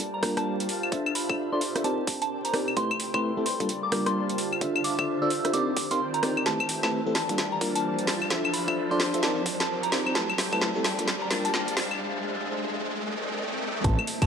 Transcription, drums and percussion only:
0.00 closed hi-hat
0.23 kick, cross-stick, open hi-hat
0.37 cross-stick, closed hi-hat
0.60 closed hi-hat
0.69 open hi-hat
0.83 claves
0.92 kick, closed hi-hat
1.06 claves
1.15 open hi-hat
1.29 kick, claves
1.61 open hi-hat
1.76 cross-stick, closed hi-hat
1.84 closed hi-hat
2.07 kick, open hi-hat
2.22 closed hi-hat
2.45 closed hi-hat
2.54 cross-stick, open hi-hat
2.68 claves
2.77 kick, closed hi-hat
2.91 claves
3.00 open hi-hat
3.14 kick, claves
3.46 open hi-hat
3.60 kick, closed hi-hat
3.69 closed hi-hat
3.92 kick, cross-stick, open hi-hat
4.06 cross-stick, closed hi-hat
4.29 closed hi-hat
4.38 open hi-hat
4.53 claves
4.61 kick, closed hi-hat
4.76 claves
4.84 open hi-hat
4.99 kick, claves
5.30 open hi-hat
5.45 cross-stick, closed hi-hat
5.54 closed hi-hat
5.77 kick, open hi-hat
5.91 closed hi-hat
6.14 closed hi-hat
6.23 cross-stick, open hi-hat
6.37 claves
6.46 kick, snare, closed hi-hat
6.60 claves
6.69 open hi-hat
6.83 kick, snare, claves
7.15 snare, open hi-hat
7.29 kick, closed hi-hat
7.38 snare, closed hi-hat
7.61 kick, open hi-hat
7.76 closed hi-hat
7.99 closed hi-hat
8.07 snare, open hi-hat
8.22 claves
8.30 kick, snare, closed hi-hat
8.45 claves
8.54 open hi-hat
8.68 kick, claves
9.00 snare, open hi-hat
9.14 closed hi-hat
9.23 snare, closed hi-hat
9.46 kick, open hi-hat
9.60 snare, closed hi-hat
9.83 closed hi-hat
9.92 snare, open hi-hat
10.06 claves
10.15 kick, snare, closed hi-hat
10.29 claves
10.38 snare, open hi-hat
10.53 kick, claves
10.61 snare
10.84 snare, open hi-hat
10.99 kick, closed hi-hat
11.08 snare, closed hi-hat
11.31 kick, snare, open hi-hat
11.45 closed hi-hat
11.54 snare
11.68 closed hi-hat
11.77 snare, open hi-hat
11.91 claves
13.84 kick, closed hi-hat
13.99 claves
14.07 open hi-hat
14.22 kick, closed hi-hat, claves

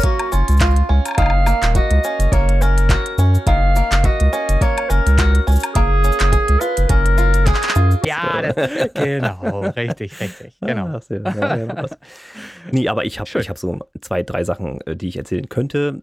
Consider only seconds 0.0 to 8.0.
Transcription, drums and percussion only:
0.01 kick, closed hi-hat, cabasa
0.19 closed hi-hat, low woodblock
0.32 cabasa
0.48 closed hi-hat, cabasa
0.51 cabasa
0.57 kick, clap, closed hi-hat, cabasa
0.61 cabasa
0.66 cabasa
0.71 cabasa
0.76 closed hi-hat
1.05 closed hi-hat, cabasa, low woodblock
1.08 low woodblock
1.11 low woodblock
1.15 kick, closed hi-hat, low woodblock
1.18 cabasa, low woodblock
1.22 low woodblock
1.26 low woodblock
1.30 low woodblock
1.46 cabasa, low woodblock
1.63 clap, closed hi-hat, cabasa
1.75 kick, closed hi-hat, cabasa
1.91 closed hi-hat
2.04 cabasa
2.20 closed hi-hat, cabasa
2.32 kick, closed hi-hat, cabasa
2.49 closed hi-hat
2.62 cabasa
2.78 closed hi-hat, cabasa
2.89 kick, clap, closed hi-hat, cabasa
3.06 closed hi-hat
3.18 cabasa
3.35 cabasa
3.47 kick, closed hi-hat, cabasa
3.76 cabasa
3.92 clap, closed hi-hat, cabasa
4.04 kick, closed hi-hat, cabasa
4.20 closed hi-hat
4.33 cabasa
4.49 closed hi-hat, cabasa
4.61 kick, closed hi-hat, cabasa
4.78 closed hi-hat, low woodblock
4.90 cabasa
5.07 closed hi-hat, cabasa
5.18 kick, clap, closed hi-hat, cabasa
5.35 closed hi-hat
5.48 cabasa
5.52 cabasa
5.56 cabasa
5.60 closed hi-hat, cabasa, low woodblock
5.64 cabasa
5.75 kick, closed hi-hat, cabasa
6.04 cabasa
6.12 cabasa
6.20 clap, closed hi-hat
6.33 kick, closed hi-hat, cabasa
6.48 closed hi-hat
6.61 cabasa
6.77 closed hi-hat, cabasa
6.89 kick, closed hi-hat, cabasa
7.06 closed hi-hat
7.18 cabasa
7.34 closed hi-hat, cabasa
7.47 kick, clap, closed hi-hat, cabasa
7.54 clap
7.63 clap, closed hi-hat
7.69 clap
7.75 cabasa
7.91 cabasa

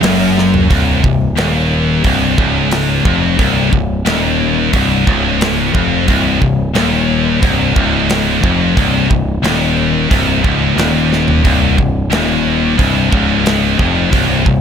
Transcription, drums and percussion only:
0.03 snare, open hi-hat
0.38 snare
0.54 floor tom
0.71 kick, open hi-hat
1.04 kick
1.37 snare, open hi-hat
2.04 kick, open hi-hat
2.38 kick
2.71 snare, open hi-hat
3.05 kick
3.39 kick, open hi-hat
3.73 kick
4.06 snare, open hi-hat
4.73 kick, open hi-hat
5.07 kick
5.41 snare, open hi-hat
5.75 kick
6.08 kick, open hi-hat
6.42 kick
6.75 snare, open hi-hat
7.43 kick, open hi-hat
7.76 kick
8.10 snare, open hi-hat
8.44 kick
8.77 kick, open hi-hat
9.11 kick
9.44 snare, open hi-hat
10.11 kick, open hi-hat
10.44 kick
10.78 snare, open hi-hat
11.13 snare
11.28 floor tom
11.45 kick, open hi-hat
11.78 kick
12.12 snare, open hi-hat
12.79 kick, open hi-hat
13.13 kick
13.46 snare, open hi-hat
13.79 kick
14.13 kick, open hi-hat
14.46 kick

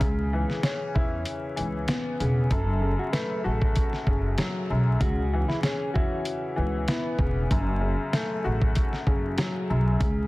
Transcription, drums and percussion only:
0.01 kick, closed hi-hat
0.50 snare
0.63 snare, closed hi-hat
0.96 kick
1.25 closed hi-hat
1.57 closed hi-hat
1.88 snare, closed hi-hat
2.20 closed hi-hat
2.51 kick, closed hi-hat
3.13 snare, closed hi-hat
3.62 kick
3.75 kick, closed hi-hat
3.93 snare
4.07 kick
4.38 snare, closed hi-hat
5.01 kick, closed hi-hat
5.50 snare
5.63 snare, closed hi-hat
5.96 kick
6.25 closed hi-hat
6.88 snare, closed hi-hat
7.19 kick
7.51 kick, closed hi-hat
8.13 snare, closed hi-hat
8.62 kick
8.75 kick, closed hi-hat
8.93 snare
9.07 kick
9.38 snare, closed hi-hat
10.01 kick, closed hi-hat

